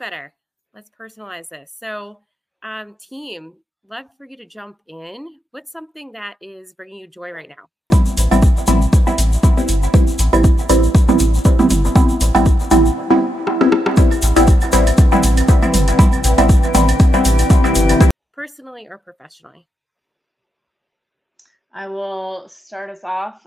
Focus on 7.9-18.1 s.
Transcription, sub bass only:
8.17 8.27 A1 loud
8.31 8.48 A1 medium
8.68 8.86 A1 loud
9.18 9.37 A1 medium
9.69 9.87 G1 medium
10.19 10.29 A1 loud
10.33 10.50 A1 medium
10.69 10.88 A1 loud
11.20 11.38 A1 medium
11.70 11.89 G1 medium
12.21 12.31 A1 loud
12.35 12.52 A1 medium
12.71 12.90 A1 loud
14.23 14.32 A1 loud
14.37 14.53 A1 medium
14.73 14.91 A1 medium
15.23 15.42 A1 medium
15.74 15.92 G1 medium
16.24 16.34 A1 loud
16.38 16.55 A1 medium
16.75 16.93 A1 loud
17.25 17.44 A1 medium
17.75 17.94 G1 medium

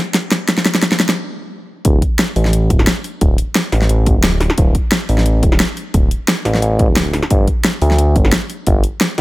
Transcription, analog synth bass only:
1.85 2.01 D1 loud
2.36 2.72 A1 medium
2.70 2.86 D1 medium
3.21 3.37 D1 loud
3.72 3.89 A1 medium
3.90 4.17 A1 loud
4.16 4.48 D1 medium
4.58 4.73 D1 loud
5.09 5.45 A1 medium
5.43 5.59 D1 medium
5.94 6.10 D1 loud
6.45 6.61 A1 medium
6.62 6.90 A1 loud
6.89 7.21 D1 medium
7.31 7.46 G1 loud
7.82 8.17 D2 medium
8.16 8.31 G1 medium
8.67 8.82 G1 loud

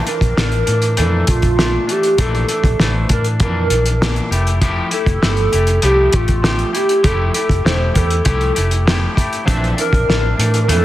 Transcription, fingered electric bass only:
0.21 0.34 A#1 medium
0.37 0.61 A1 medium
0.68 1.00 A2 medium
0.98 1.22 F2 medium
1.28 1.76 A#1 medium
2.18 2.43 A#1 medium
2.63 2.76 A#1 medium
2.79 3.04 A1 medium
3.09 3.42 A2 medium
3.40 3.72 F2 medium
3.70 4.19 A#1 medium
4.31 4.80 F1 medium
5.07 5.19 F1 medium
5.23 5.47 G1 medium
5.53 5.77 F1 medium
5.83 6.07 C2 medium
6.14 6.62 A1 medium
7.04 7.29 F1 medium
7.49 7.62 F1 medium
7.65 7.89 E1 medium
7.95 8.20 E2 medium
8.26 8.50 C2 medium
8.57 9.06 F1 medium
9.48 9.72 A#1 medium
9.92 10.05 A#1 medium
10.08 10.32 A1 medium
10.38 10.70 A2 medium
10.68 10.84 F2 medium

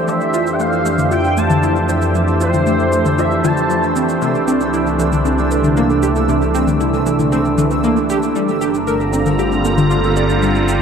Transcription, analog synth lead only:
0.08 0.54 E5 loud
0.53 0.62 G5 medium
0.60 1.11 F5 loud
1.12 1.39 G5 loud
1.37 1.89 A5 loud
2.41 3.20 C5 medium
3.18 3.46 E5 loud
3.44 4.22 A5 loud

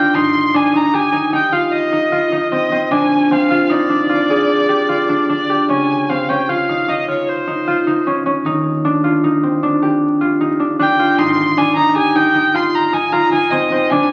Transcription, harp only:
0.00 1.40 C4 medium
0.00 0.21 D4 medium
0.00 1.52 F4 medium
0.00 0.93 G4 medium
0.15 0.60 D#4 medium
0.54 0.80 D4 medium
0.74 1.12 D#4 medium
0.93 3.29 G4 medium
1.12 1.32 D#4 medium
1.33 1.92 D#4 medium
1.52 2.12 F4 medium
1.92 2.32 D#4 medium
2.12 3.50 F4 medium
2.32 2.97 D#4 medium
2.52 2.71 C4 medium
2.72 3.31 C4 medium
2.91 3.76 D4 medium
3.31 5.76 C4 medium
3.50 4.09 F4 medium
3.70 3.96 D#4 medium
3.90 5.08 D4 medium
4.09 4.88 F4 medium
4.30 4.75 G#4 medium
4.69 5.49 G4 medium
4.89 6.48 F4 medium
5.09 5.29 D4 medium
5.29 5.76 D4 medium
5.50 7.85 G4 medium
5.70 6.15 C#4 medium
6.09 6.35 C4 medium
6.29 8.06 C#4 medium
6.49 7.08 F4 medium
6.69 6.88 D#4 medium
6.88 7.47 D#4 medium
7.08 7.67 F4 medium
7.47 7.87 D#4 medium
7.68 9.03 F4 medium
7.87 8.45 D#4 medium
8.07 8.25 C#4 medium
8.26 8.91 C#4 medium
8.46 8.91 D#4 medium
8.85 9.30 D4 medium
9.04 10.20 F4 medium
9.24 9.69 D#4 medium
9.43 12.43 C4 medium
9.63 10.47 D4 medium
9.82 11.95 G4 medium
10.21 10.99 F4 medium
10.41 10.66 D#4 medium
10.60 10.79 D4 medium
10.79 11.25 D4 medium
10.99 12.54 F4 medium
11.19 11.63 D#4 loud
11.57 11.83 D4 medium
11.77 12.15 D#4 medium
11.96 14.13 G4 medium
12.15 12.34 D#4 medium
12.34 12.92 D#4 medium
12.54 13.12 F4 medium
12.93 13.32 D#4 medium
13.13 14.13 F4 medium
13.32 13.98 D#4 medium
13.52 13.71 C4 medium
13.72 14.13 C4 medium
13.92 14.13 D4 loud

